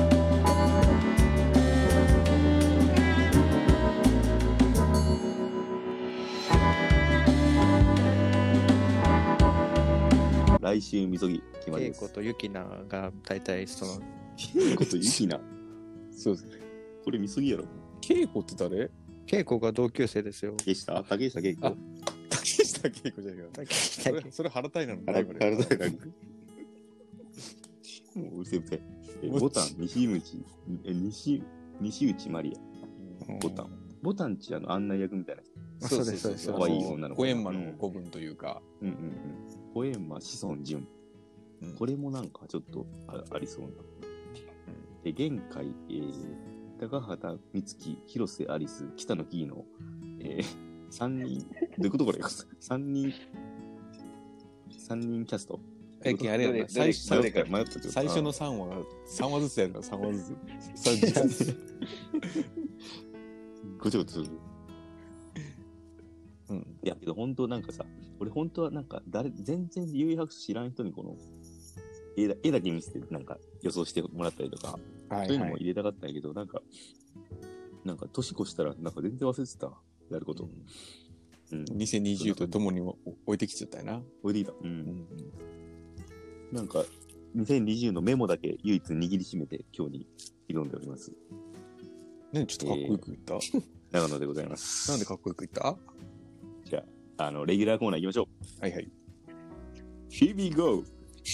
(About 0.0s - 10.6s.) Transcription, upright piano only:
0, 0, Header, 1, 2, 480
1, 0, Start_track
1, 0, Key_signature, 1, "minor"
1, 0, Tempo, 714286
1, 557, Time_signature, 4, 2, 24, 8
1, 7106, End_track
2, 0, Start_track
2, 0, Title_t, "Upright piano"
2, 0, Program_c, 0, 0
2, 0, Control_c, 0, 64, 127
2, 0, Note_on_c, 0, 52, 73
2, 0, Note_on_c, 0, 55, 66
2, 0, Note_on_c, 0, 59, 63
2, 0, Note_on_c, 0, 62, 80
2, 274, Note_off_c, 0, 52, 0
2, 285, Note_off_c, 0, 55, 0
2, 297, Note_off_c, 0, 59, 0
2, 299, Note_on_c, 0, 52, 88
2, 307, Note_off_c, 0, 62, 0
2, 310, Note_on_c, 0, 55, 81
2, 321, Note_on_c, 0, 59, 78
2, 331, Note_on_c, 0, 62, 98
2, 520, Note_off_c, 0, 52, 0
2, 525, Note_on_c, 0, 54, 78
2, 526, Note_off_c, 0, 55, 0
2, 531, Note_off_c, 0, 59, 0
2, 537, Note_off_c, 0, 62, 0
2, 546, Note_on_c, 0, 57, 70
2, 567, Control_c, 0, 64, 0
2, 568, Note_on_c, 0, 60, 69
2, 591, Note_on_c, 0, 62, 89
2, 693, Control_c, 0, 64, 127
2, 1233, Note_off_c, 0, 54, 0
2, 1243, Note_on_c, 0, 54, 74
2, 1244, Note_off_c, 0, 57, 0
2, 1255, Note_off_c, 0, 60, 0
2, 1264, Note_on_c, 0, 57, 71
2, 1266, Note_off_c, 0, 62, 0
2, 1287, Note_on_c, 0, 60, 67
2, 1308, Note_on_c, 0, 62, 79
2, 2193, Note_off_c, 0, 54, 0
2, 2203, Note_off_c, 0, 57, 0
2, 2215, Note_off_c, 0, 60, 0
2, 2218, Note_on_c, 0, 54, 82
2, 2225, Note_off_c, 0, 62, 0
2, 2230, Note_on_c, 0, 57, 79
2, 2240, Note_on_c, 0, 60, 84
2, 2253, Note_on_c, 0, 50, 95
2, 2437, Note_off_c, 0, 54, 0
2, 2446, Note_off_c, 0, 57, 0
2, 2447, Note_on_c, 0, 54, 80
2, 2451, Note_off_c, 0, 60, 0
2, 2457, Note_off_c, 0, 50, 0
2, 2468, Note_on_c, 0, 57, 78
2, 2486, Control_c, 0, 64, 0
2, 2491, Note_on_c, 0, 59, 74
2, 2511, Note_on_c, 0, 63, 87
2, 2592, Control_c, 0, 64, 127
2, 3155, Note_off_c, 0, 54, 0
2, 3165, Note_off_c, 0, 57, 0
2, 3167, Note_on_c, 0, 54, 72
2, 3177, Note_off_c, 0, 59, 0
2, 3187, Note_off_c, 0, 63, 0
2, 3189, Note_on_c, 0, 57, 63
2, 3210, Note_on_c, 0, 59, 66
2, 3231, Note_on_c, 0, 63, 75
2, 3422, Note_off_c, 0, 54, 0
2, 3433, Note_off_c, 0, 57, 0
2, 3443, Note_off_c, 0, 59, 0
2, 3454, Note_off_c, 0, 63, 0
2, 4369, Note_on_c, 0, 52, 84
2, 4390, Note_on_c, 0, 55, 70
2, 4406, Control_c, 0, 64, 0
2, 4413, Note_on_c, 0, 59, 70
2, 4433, Note_on_c, 0, 62, 82
2, 4533, Control_c, 0, 64, 127
2, 5076, Note_off_c, 0, 52, 0
2, 5086, Note_off_c, 0, 55, 0
2, 5087, Note_on_c, 0, 52, 73
2, 5097, Note_off_c, 0, 59, 0
2, 5108, Note_off_c, 0, 62, 0
2, 5111, Note_on_c, 0, 55, 68
2, 5131, Note_on_c, 0, 59, 69
2, 5153, Note_on_c, 0, 62, 78
2, 6035, Note_off_c, 0, 52, 0
2, 6047, Note_off_c, 0, 55, 0
2, 6056, Note_off_c, 0, 59, 0
2, 6064, Note_on_c, 0, 52, 90
2, 6068, Note_off_c, 0, 62, 0
2, 6075, Note_on_c, 0, 55, 80
2, 6086, Note_on_c, 0, 59, 82
2, 6096, Note_on_c, 0, 62, 100
2, 6279, Note_off_c, 0, 52, 0
2, 6289, Note_off_c, 0, 55, 0
2, 6289, Note_on_c, 0, 52, 78
2, 6294, Note_off_c, 0, 59, 0
2, 6299, Note_off_c, 0, 62, 0
2, 6311, Note_on_c, 0, 55, 68
2, 6333, Note_on_c, 0, 59, 76
2, 6355, Note_on_c, 0, 62, 86
2, 6996, Note_off_c, 0, 52, 0
2, 7007, Note_off_c, 0, 55, 0
2, 7011, Note_on_c, 0, 52, 73
2, 7018, Note_off_c, 0, 59, 0
2, 7028, Note_off_c, 0, 62, 0
2, 7033, Note_on_c, 0, 55, 66
2, 7053, Note_on_c, 0, 59, 69
2, 7074, Note_on_c, 0, 62, 80
2, 7106, Note_off_c, 0, 52, 0
2, 7106, Note_off_c, 0, 55, 0
2, 7106, Note_off_c, 0, 59, 0
2, 7106, Note_off_c, 0, 62, 0
2, 7106, End_track
0, 0, End_of_file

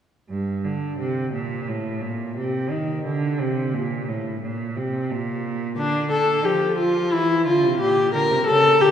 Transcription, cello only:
0, 0, Header, 1, 2, 480
1, 0, Start_track
1, 0, Key_signature, -2, "minor"
1, 0, Tempo, 689655
1, 205, Time_signature, 4, 2, 24, 8
1, 2601, Tempo, 676437
1, 6272, End_track
2, 0, Start_track
2, 0, Title_t, "Cello"
2, 0, Program_c, 0, 42
2, 205, Note_on_c, 0, 43, 65
2, 447, Note_on_c, 0, 50, 59
2, 457, Note_off_c, 0, 43, 0
2, 683, Note_off_c, 0, 50, 0
2, 687, Note_on_c, 0, 48, 62
2, 919, Note_off_c, 0, 48, 0
2, 923, Note_on_c, 0, 46, 57
2, 1166, Note_on_c, 0, 45, 63
2, 1176, Note_off_c, 0, 46, 0
2, 1398, Note_on_c, 0, 46, 60
2, 1408, Note_off_c, 0, 45, 0
2, 1639, Note_off_c, 0, 46, 0
2, 1644, Note_on_c, 0, 48, 66
2, 1883, Note_on_c, 0, 51, 65
2, 1893, Note_off_c, 0, 48, 0
2, 2120, Note_off_c, 0, 51, 0
2, 2124, Note_on_c, 0, 50, 68
2, 2364, Note_on_c, 0, 48, 63
2, 2375, Note_off_c, 0, 50, 0
2, 2599, Note_on_c, 0, 46, 62
2, 2610, Note_off_c, 0, 48, 0
2, 2842, Note_on_c, 0, 45, 63
2, 2853, Note_off_c, 0, 46, 0
2, 3078, Note_off_c, 0, 45, 0
2, 3083, Note_on_c, 0, 46, 60
2, 3328, Note_on_c, 0, 48, 67
2, 3339, Note_off_c, 0, 46, 0
2, 3568, Note_on_c, 0, 46, 68
2, 3578, Note_off_c, 0, 48, 0
2, 4048, Note_off_c, 0, 46, 0
2, 4052, Note_on_c, 0, 50, 63
2, 4524, Note_on_c, 0, 53, 60
2, 4534, Note_off_c, 0, 50, 0
2, 5004, Note_on_c, 0, 52, 61
2, 5014, Note_off_c, 0, 53, 0
2, 5243, Note_on_c, 0, 50, 63
2, 5254, Note_off_c, 0, 52, 0
2, 5365, Note_on_c, 0, 48, 58
2, 5376, Note_off_c, 0, 50, 0
2, 5477, Note_off_c, 0, 48, 0
2, 5482, Note_on_c, 0, 46, 66
2, 5716, Note_off_c, 0, 46, 0
2, 5721, Note_on_c, 0, 50, 65
2, 5769, Note_off_c, 0, 50, 0
2, 5844, Note_on_c, 0, 48, 61
2, 5891, Note_off_c, 0, 48, 0
2, 5960, Note_on_c, 0, 49, 68
2, 6196, Note_off_c, 0, 49, 0
2, 6204, Note_on_c, 0, 50, 60
2, 6272, Note_off_c, 0, 50, 0
2, 6272, End_track
0, 0, End_of_file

